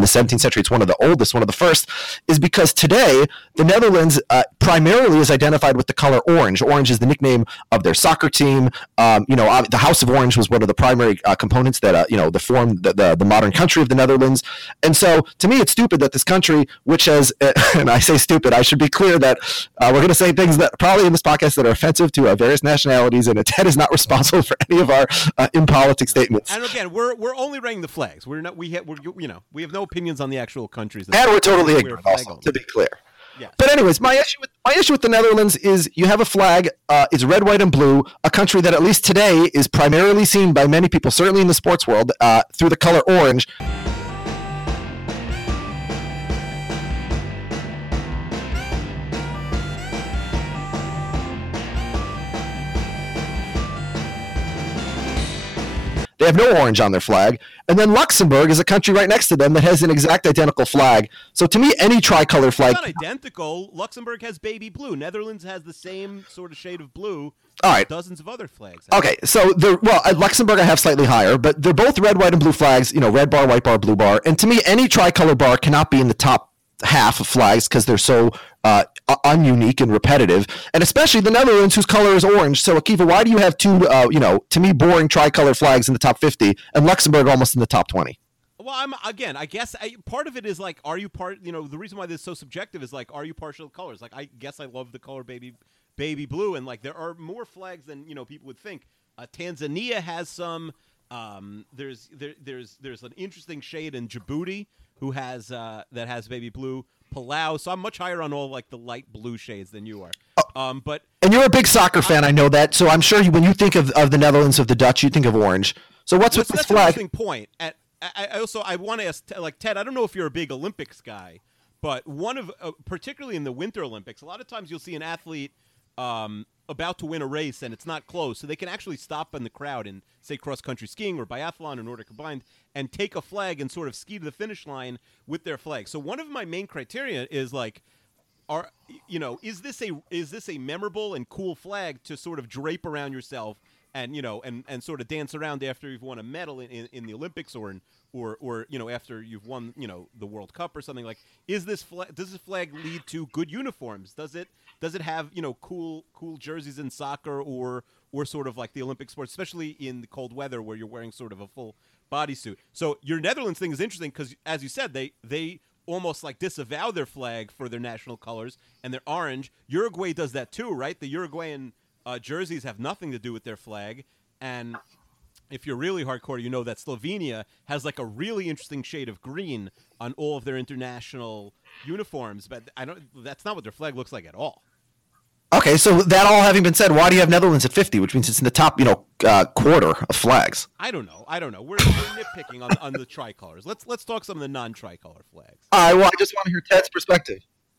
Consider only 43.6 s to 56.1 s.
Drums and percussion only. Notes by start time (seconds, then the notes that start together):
43.66 kick
43.86 kick, snare, crash
44.26 snare, crash
44.67 kick, snare, crash
45.08 snare, crash
45.29 kick
45.47 kick, snare, crash
45.89 snare, crash
46.30 kick, snare, crash
46.70 snare, crash
46.91 kick
47.10 kick, snare, crash
47.51 snare, crash
47.92 kick, snare, crash
48.12 kick
48.31 snare, crash
48.52 kick
48.72 kick, snare, crash
49.12 snare, crash
49.52 kick, snare, crash
49.92 snare, crash
50.13 kick
50.33 kick, snare, crash
50.73 snare, crash
51.13 kick, snare, crash
51.54 snare, crash
51.75 kick
51.94 kick, snare, crash
52.34 snare, crash
52.75 kick, snare, crash
53.15 snare, crash
53.36 kick
53.55 kick, snare, crash
53.95 snare, crash
54.35 kick, snare
54.46 snare
54.56 snare
54.66 snare
54.76 snare
54.86 snare
54.97 snare
55.07 snare
55.16 kick, snare, crash
55.57 snare, open hi-hat
55.76 kick
55.87 kick
55.96 kick, snare, open hi-hat